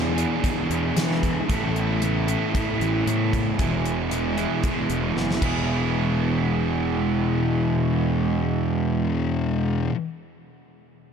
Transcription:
0.00 0.24 E2 loud
0.00 0.42 E2 medium
0.00 0.43 B2 medium
0.00 0.18 E3 medium
0.00 0.46 E3 medium
0.00 0.17 B3 loud
0.00 0.15 D4 loud
0.00 0.15 G#4 loud
0.16 1.48 E3 medium
0.16 1.49 B3 medium
0.16 1.47 D4 medium
0.16 1.46 G#4 medium
0.16 closed hi-hat medium
0.43 0.95 E2 medium
0.43 0.72 B2 medium
0.43 0.69 E3 loud
0.43 kick medium
0.43 closed hi-hat medium
0.70 0.91 E2 medium
0.70 0.96 B2 medium
0.70 0.97 E3 medium
0.70 closed hi-hat medium
0.96 1.47 E2 medium
0.96 1.47 B2 medium
0.96 1.39 E3 medium
0.96 1.50 E3 medium
0.96 snare loud
0.96 closed hi-hat medium
1.11 snare soft
1.23 kick medium
1.23 closed hi-hat medium
1.48 2.35 A1 loud
1.48 2.00 A2 medium
1.48 2.02 E3 loud
1.48 2.26 A3 loud
1.48 2.03 A3 medium
1.48 2.29 B3 loud
1.48 2.28 E4 loud
1.48 2.26 A4 loud
1.48 kick loud
1.48 closed hi-hat medium
1.76 closed hi-hat medium
2.01 2.52 A2 medium
2.01 2.55 E3 medium
2.01 2.55 A3 medium
2.01 closed hi-hat medium
2.27 3.58 A3 medium
2.27 3.59 B3 medium
2.27 3.60 E4 medium
2.27 3.57 A4 medium
2.27 closed hi-hat medium
2.54 3.05 A2 medium
2.54 2.82 E3 medium
2.54 2.78 A3 medium
2.54 kick medium
2.54 closed hi-hat medium
2.79 3.02 A1 medium
2.79 3.07 E3 medium
2.79 3.08 A3 medium
2.79 closed hi-hat soft
3.06 3.57 A2 medium
3.06 3.49 A2 medium
3.06 3.60 E3 medium
3.06 3.58 A3 medium
3.06 closed hi-hat medium
3.33 kick medium
3.33 closed hi-hat medium
3.58 4.45 E1 loud
3.58 4.09 E2 medium
3.58 4.10 B2 medium
3.58 4.36 E3 medium
3.58 4.11 E3 loud
3.58 4.36 G#3 medium
3.58 4.36 B3 loud
3.58 4.36 E4 loud
3.58 4.36 G#4 medium
3.58 kick loud
3.58 closed hi-hat medium
3.85 closed hi-hat medium
4.10 4.61 E2 medium
4.10 4.62 B2 medium
4.10 4.64 E3 medium
4.10 closed hi-hat medium
4.37 5.40 E3 medium
4.37 5.41 G#3 medium
4.37 5.42 B3 medium
4.37 5.42 E4 medium
4.37 5.42 G#4 medium
4.37 closed hi-hat medium
4.62 5.13 E2 medium
4.62 4.91 B2 medium
4.62 4.88 E3 loud
4.62 kick loud
4.62 closed hi-hat medium
4.89 5.11 E1 medium
4.89 5.14 B2 medium
4.89 5.16 E3 medium
4.89 closed hi-hat medium
5.14 5.40 F#1 medium
5.14 5.39 E2 medium
5.14 5.41 B2 medium
5.14 5.43 E3 medium
5.14 snare medium
5.31 snare medium
5.40 9.88 E1 medium
5.40 9.91 E2 medium
5.40 9.93 B2 medium
5.40 9.91 E3 medium
5.40 9.95 E3 loud
5.40 9.92 G#3 medium
5.40 9.93 B3 medium
5.40 9.94 E4 medium
5.40 kick medium
5.40 crash medium
5.45 9.95 G#4 medium

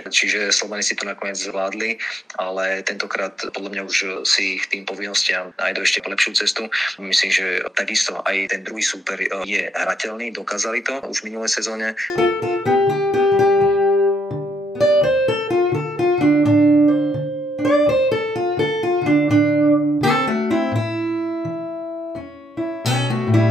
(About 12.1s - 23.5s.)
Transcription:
12.15 12.81 D2 medium
12.15 12.23 F4 medium
12.15 12.40 A4 loud
12.42 12.52 F4 medium
12.42 12.64 A4 medium
12.65 12.74 B3 medium
12.65 12.88 G4 medium
12.87 13.52 D3 medium
12.87 13.12 G4 medium
13.14 13.24 B3 medium
13.14 13.36 G4 medium
13.32 13.59 G3 soft
13.39 14.08 G4 loud
13.60 14.25 D2 medium
13.60 15.02 G3 medium
14.31 14.96 D3 medium
14.75 15.02 B3 soft
14.80 15.02 D5 loud
15.01 15.66 D2 medium
15.01 15.26 C5 loud
15.28 15.50 A4 medium
15.50 15.73 F4 medium
15.72 16.15 D3 medium
15.72 15.97 A4 medium
15.99 16.21 F4 medium
16.18 17.13 D3 soft
16.18 16.44 D4 medium
16.45 17.10 A2 medium
16.45 16.87 D4 medium
16.88 17.63 C5 soft
17.14 17.80 D3 medium
17.59 17.83 D4 soft
17.65 17.87 D5 loud
17.86 18.52 D2 medium
17.86 18.11 C5 medium
18.11 18.34 A4 medium
18.35 18.58 F4 medium
18.57 19.00 D3 medium
18.57 18.82 A4 loud
18.83 19.06 F4 medium
19.02 20.00 D3 soft
19.06 19.29 D4 medium
19.29 19.94 A2 medium
19.29 19.72 D4 loud
20.01 20.24 D3 medium
20.01 20.25 C4 medium
20.01 20.25 A4 loud
20.27 20.49 A3 medium
20.27 20.49 F#4 medium
20.50 20.73 C4 medium
20.50 20.72 E4 medium
20.72 21.37 A2 medium
20.72 22.15 E4 loud
21.45 22.09 E3 medium
22.15 22.79 E2 medium
22.15 22.85 C#4 soft
22.57 22.86 E4 soft
22.85 23.27 B2 medium
22.85 23.09 C#4 medium
22.85 23.09 A4 loud
23.10 23.33 A3 medium
23.10 23.33 F#4 medium
23.27 23.51 A2 medium
23.34 23.51 G3 medium
23.34 23.51 E4 medium

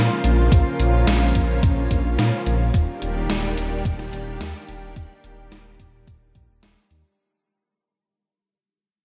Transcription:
0.00 2.70 C#3 medium
0.00 2.70 F3 medium
0.00 2.70 A#3 medium
0.00 2.70 F4 medium
0.00 0.50 C5 medium
0.10 0.21 C#4 medium
0.10 0.21 F4 medium
0.10 0.21 A#4 medium
0.10 0.21 C5 medium
0.24 0.49 A#1 medium
0.24 0.32 C#4 medium
0.24 0.32 F4 medium
0.24 0.32 A#4 medium
0.24 0.32 C5 medium
0.24 closed hi-hat medium
0.52 0.65 A#1 loud
0.52 0.90 C#4 medium
0.52 2.72 C#4 medium
0.52 0.90 F4 medium
0.52 0.90 A#4 medium
0.52 0.90 C5 medium
0.52 kick loud
0.52 closed hi-hat loud
0.80 1.05 A#1 medium
0.80 closed hi-hat medium
0.93 1.32 C#4 loud
0.93 1.32 F4 medium
0.93 1.32 A#4 medium
0.93 1.32 C5 loud
1.07 1.33 A#1 loud
1.07 snare loud
1.07 closed hi-hat medium
1.35 1.60 A#1 loud
1.35 1.74 C#4 loud
1.35 1.74 F4 medium
1.35 1.74 A#4 medium
1.35 1.74 C5 loud
1.35 kick medium
1.35 closed hi-hat medium
1.63 1.88 A#1 medium
1.63 kick loud
1.63 closed hi-hat medium
1.77 1.85 C#4 medium
1.77 1.85 F4 medium
1.77 1.85 A#4 medium
1.77 1.85 C5 medium
1.91 2.03 A#1 medium
1.91 1.99 C#4 medium
1.91 1.99 F4 medium
1.91 1.99 A#4 medium
1.91 1.99 C5 loud
1.91 kick medium
1.91 closed hi-hat medium
2.05 2.17 A#1 medium
2.19 2.31 A#2 medium
2.19 snare loud
2.19 closed hi-hat medium
2.32 2.43 C#4 medium
2.32 2.43 F4 medium
2.32 2.43 A#4 medium
2.32 2.43 C5 medium
2.46 2.72 A#1 medium
2.46 2.54 C#4 medium
2.46 2.54 F4 medium
2.46 2.54 A#4 medium
2.46 2.54 C5 medium
2.46 closed hi-hat medium
2.74 2.87 D#1 loud
2.74 7.15 D#3 medium
2.74 7.15 G3 medium
2.74 7.14 A#3 medium
2.74 7.15 D4 medium
2.74 7.14 G4 medium
2.74 kick loud
2.74 closed hi-hat medium
3.02 3.27 D#1 medium
3.02 closed hi-hat medium
3.30 3.55 D#1 loud
3.30 snare loud
3.30 closed hi-hat medium
3.57 3.83 D#1 medium
3.57 closed hi-hat medium
3.85 4.10 D#1 medium
3.85 kick loud
3.85 closed hi-hat medium
3.99 snare soft
4.13 4.26 D#1 medium
4.13 closed hi-hat medium
4.27 4.40 D#1 medium
4.41 4.53 D#2 medium
4.41 snare loud
4.41 closed hi-hat medium
4.68 4.94 D#1 medium
4.68 closed hi-hat medium
4.96 5.09 D#1 loud
4.96 kick loud
4.96 closed hi-hat medium
5.24 5.49 D#1 medium
5.24 closed hi-hat medium
5.52 5.77 D#1 loud
5.52 snare loud
5.52 closed hi-hat medium
5.80 6.05 D#1 medium
5.80 kick medium
5.80 closed hi-hat medium
6.07 6.33 D#1 medium
6.07 kick loud
6.07 closed hi-hat medium
6.35 6.48 A#1 loud
6.35 kick medium
6.35 closed hi-hat medium
6.49 6.62 D#1 loud
6.63 6.76 D#1 medium
6.63 snare loud
6.63 closed hi-hat medium
6.91 7.03 D#2 loud
6.91 closed hi-hat medium

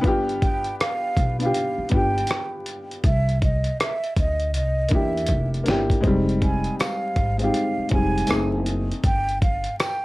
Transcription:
0.01 0.66 G1 medium
0.01 1.11 B3 loud
0.01 1.12 D4 medium
0.01 1.13 F4 loud
0.01 kick loud
0.01 closed hi-hat medium
0.07 1.14 G4 loud
0.29 closed hi-hat soft
0.42 0.76 G5 medium
0.42 kick medium
0.42 closed hi-hat medium
0.64 closed hi-hat soft
0.80 1.37 F5 medium
0.80 cross-stick loud
0.80 closed hi-hat medium
1.17 1.48 B1 medium
1.17 kick medium
1.17 closed hi-hat medium
1.39 1.83 B3 medium
1.39 1.84 D4 medium
1.39 1.89 F5 medium
1.39 closed hi-hat soft
1.43 1.85 F4 medium
1.43 1.86 G4 medium
1.54 closed hi-hat medium
1.78 muted upright bass stroke soft
1.89 2.23 G1 loud
1.89 3.03 B3 medium
1.89 3.04 D4 medium
1.89 kick medium
1.89 closed hi-hat medium
1.93 3.05 F4 medium
1.93 3.06 G4 medium
1.93 2.50 G5 medium
2.18 closed hi-hat soft
2.27 cross-stick loud
2.27 closed hi-hat medium
2.66 closed hi-hat medium
2.91 closed hi-hat medium
3.04 3.66 C2 medium
3.04 3.39 E5 medium
3.04 kick loud
3.04 closed hi-hat medium
3.29 closed hi-hat soft
3.42 3.83 D#5 medium
3.42 kick medium
3.42 closed hi-hat medium
3.64 closed hi-hat soft
3.80 4.14 E5 medium
3.80 cross-stick loud
3.80 closed hi-hat medium
4.04 closed hi-hat soft
4.16 4.55 D2 medium
4.16 4.51 D#5 medium
4.16 kick medium
4.16 closed hi-hat medium
4.40 closed hi-hat soft
4.54 4.85 C2 medium
4.54 4.95 D#5 medium
4.54 closed hi-hat medium
4.89 5.31 E2 medium
4.89 5.55 A#3 medium
4.89 5.55 D4 medium
4.89 kick medium
4.89 closed hi-hat medium
4.93 5.57 E4 medium
4.93 5.58 G4 medium
4.93 5.50 E5 medium
5.17 closed hi-hat soft
5.26 5.60 F1 medium
5.26 kick medium
5.26 closed hi-hat loud
5.54 closed hi-hat soft
5.64 5.98 G1 medium
5.64 5.97 A#3 medium
5.64 5.98 D4 medium
5.64 closed hi-hat medium
5.68 5.99 E4 medium
5.68 6.00 G4 loud
5.68 snare medium
5.90 kick medium
5.90 closed hi-hat medium
6.01 6.66 F1 medium
6.01 7.10 G#3 loud
6.01 7.11 C4 loud
6.01 kick loud
6.01 closed hi-hat medium
6.05 7.13 G3 loud
6.05 7.12 D#4 loud
6.29 closed hi-hat soft
6.42 6.76 G#5 medium
6.42 kick medium
6.42 closed hi-hat medium
6.64 closed hi-hat soft
6.79 7.37 F5 medium
6.79 cross-stick loud
6.79 closed hi-hat medium
6.79 tambourine medium
7.16 7.47 G#1 medium
7.16 kick medium
7.16 closed hi-hat medium
7.38 7.82 G#3 medium
7.38 7.83 C4 medium
7.38 closed hi-hat soft
7.42 7.84 D#4 medium
7.42 7.85 G4 medium
7.42 7.89 F5 medium
7.54 closed hi-hat medium
7.78 muted upright bass stroke soft
7.88 8.22 F1 medium
7.88 8.27 G#3 medium
7.88 8.27 C4 medium
7.88 kick medium
7.88 closed hi-hat medium
7.93 8.30 G3 medium
7.93 8.29 D#4 medium
7.93 8.49 G#5 medium
8.18 closed hi-hat soft
8.27 8.91 F#1 loud
8.27 8.92 A3 medium
8.27 8.93 C4 medium
8.27 closed hi-hat medium
8.27 tambourine medium
8.31 8.94 D#4 medium
8.31 8.95 G#4 medium
8.31 cross-stick medium
8.66 closed hi-hat medium
8.92 closed hi-hat medium
9.04 9.66 G1 medium
9.04 9.39 G5 medium
9.04 kick loud
9.04 closed hi-hat medium
9.29 closed hi-hat soft
9.42 9.76 F5 medium
9.42 kick medium
9.42 closed hi-hat medium
9.64 closed hi-hat soft
9.79 10.05 G5 medium
9.79 cross-stick loud
9.79 closed hi-hat medium
9.79 tambourine medium

